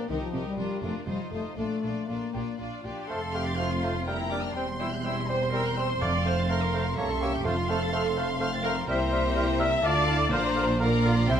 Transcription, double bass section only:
0.10 0.18 C2 medium
0.34 0.42 C2 soft
0.58 0.66 F1 soft
0.83 0.91 F1 soft
1.07 1.15 F1 soft
1.32 1.40 F1 soft
1.58 1.66 A#1 soft
1.84 1.92 A#1 soft
2.09 2.17 A#1 soft
2.35 2.43 A#1 soft
2.60 2.68 A#1 soft
2.85 2.93 A#1 soft
3.11 4.52 F1 soft
4.56 6.02 E1 soft
6.01 6.95 F1 soft
6.98 7.45 C2 medium
7.45 8.86 F1 medium
8.89 9.80 C2 medium
9.84 10.31 D2 medium
10.32 11.29 A#1 medium
11.28 11.39 C2 medium

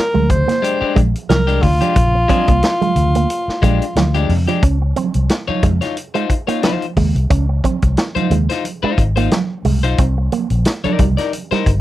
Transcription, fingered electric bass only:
0.15 0.44 D2 medium
0.81 muted fingered electric bass stroke soft
0.96 1.13 A#1 loud
1.30 1.58 C2 medium
1.63 1.79 D2 medium
1.96 2.25 A#1 medium
2.48 2.61 C2 loud
2.96 3.25 D2 medium
3.48 muted fingered electric bass stroke soft
3.63 3.79 A#1 medium
3.96 4.25 D2 medium
4.29 4.46 F2 medium
4.63 4.92 C#2 medium
5.15 5.28 C2 medium
5.48 muted fingered electric bass stroke soft
5.63 5.79 F2 medium
6.97 7.13 D#2 medium
7.15 7.28 C2 medium
7.30 7.59 C#2 medium
7.83 7.96 C2 medium
8.16 muted fingered electric bass stroke soft
8.30 8.47 D#2 medium
8.83 muted fingered electric bass stroke soft
8.98 9.27 G#1 medium
9.65 9.84 C2 medium
9.84 9.97 B1 medium
9.99 10.28 C2 loud
10.51 10.64 A#1 medium
10.85 muted fingered electric bass stroke soft
10.99 11.16 C2 loud
11.51 muted fingered electric bass stroke soft
11.66 11.80 G1 medium

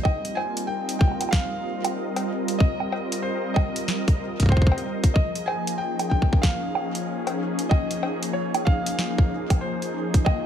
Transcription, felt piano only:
0.03 0.37 D#5 loud
0.35 0.66 G#5 loud
0.67 0.98 G5 loud
0.99 1.33 G5 loud
1.31 2.63 F5 loud
2.58 3.19 D#5 loud
3.22 3.56 C5 medium
3.54 4.54 D#5 loud
4.50 5.11 C5 medium
5.14 5.44 D#5 loud
5.46 5.80 G#5 loud
5.78 6.08 G5 loud
6.10 6.43 G5 loud
6.42 7.74 F5 loud
7.69 8.36 D#5 loud
8.33 8.67 C#5 medium
8.65 9.58 F5 loud
9.61 10.22 C5 medium
10.25 10.45 D#5 loud

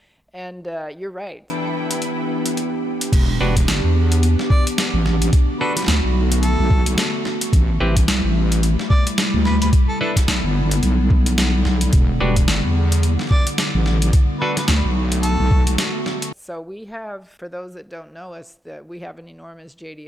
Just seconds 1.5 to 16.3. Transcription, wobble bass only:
3.13 3.38 E1 loud
3.40 3.66 E1 loud
3.68 3.81 G1 loud
3.84 4.36 E2 loud
4.94 5.31 A1 loud
5.88 6.01 D2 medium
6.04 6.57 B1 loud
6.59 6.96 B1 loud
7.53 7.79 A1 loud
7.81 8.06 A1 loud
8.08 8.22 C2 loud
8.24 8.77 A1 loud
9.34 9.71 D2 loud
10.28 10.42 B1 loud
10.44 10.81 G1 medium
10.83 11.64 B1 loud
11.65 11.91 B1 loud
11.93 12.19 E1 loud
12.21 12.47 E1 medium
12.48 12.62 G1 medium
12.64 13.17 E2 loud
13.75 14.12 A1 loud
14.69 14.82 D2 loud
14.85 15.37 B1 loud
15.40 15.77 B1 loud

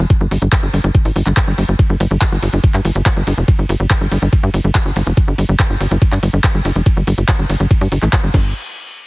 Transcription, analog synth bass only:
0.21 0.27 G1 medium
0.31 0.38 G1 loud
0.42 0.48 G1 medium
0.63 0.69 G1 medium
0.73 0.80 G1 loud
0.84 0.91 G1 loud
1.05 1.12 A1 medium
1.16 1.22 G1 loud
1.26 1.33 G1 medium
1.47 1.54 G1 medium
1.58 1.64 G1 loud
1.69 1.75 G1 medium
1.90 1.96 G1 medium
2.00 2.07 G1 loud
2.11 2.17 G1 medium
2.32 2.38 G1 medium
2.43 2.49 G1 loud
2.53 2.60 G1 medium
2.74 2.81 G2 medium
2.85 2.91 G1 loud
2.95 3.02 G1 medium
3.17 3.23 G1 medium
3.27 3.34 G1 loud
3.38 3.44 F1 medium
3.59 3.65 G1 medium
3.69 3.76 G1 loud
3.80 3.86 G1 medium
4.01 4.07 G1 medium
4.12 4.18 G1 loud
4.22 4.29 G1 medium
4.43 4.50 G2 medium
4.54 4.60 G1 loud
4.64 4.71 G1 loud
4.86 4.92 G1 medium
4.96 5.03 G1 loud
5.07 5.13 F1 medium
5.28 5.34 G1 medium
5.38 5.45 G1 loud
5.49 5.55 G1 loud
5.70 5.76 G1 medium
5.81 5.87 G1 loud
5.91 5.98 G1 medium
6.12 6.19 G2 medium
6.23 6.29 G1 loud
6.33 6.40 G1 loud
6.54 6.61 G1 medium
6.65 6.72 G1 loud
6.76 6.82 F1 medium
6.97 7.03 G1 medium
7.07 7.14 G1 loud
7.18 7.24 G1 medium
7.39 7.45 G1 medium
7.50 7.56 G1 loud
7.60 7.67 G1 medium
7.81 7.88 G2 medium
7.92 7.98 G1 loud
8.02 8.09 A1 loud
8.24 8.30 G1 medium
8.34 8.54 G1 loud

